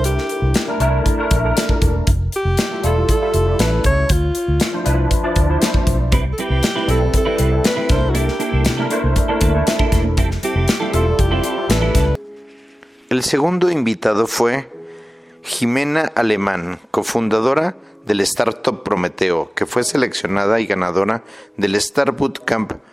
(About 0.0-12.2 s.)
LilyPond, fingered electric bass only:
\new Staff \with { instrumentName = "Fingered electric bass" } { \clef bass \time 4/4 \key c \major \tempo 4 = 118 c,8 r16 c,16 r8 c,8 r8 bes,,8 r8 e,,8 | f,,8 r16 f,,16 r8 e,,8 r8 f,,8 a,,8 cis,8 | d,8 r16 d,16 r8 c,8 r8 d,8 r8 b,,8 | c,8 r16 c,16 r8 b,,8 r8 c,8 r8 c,8~ |
c,8 r16 c,16 c8 r16 c,16 r8 d,8 r8 e,,8 | f,,8 r16 f,,16 r8 e,,8 f,,8 r8 a,,8 cis,8 | }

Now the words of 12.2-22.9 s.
El segundo invitado fue Jimena Alemán, cofundadora del startup Prometeo, que fue seleccionada y ganadora del Star Bootcamp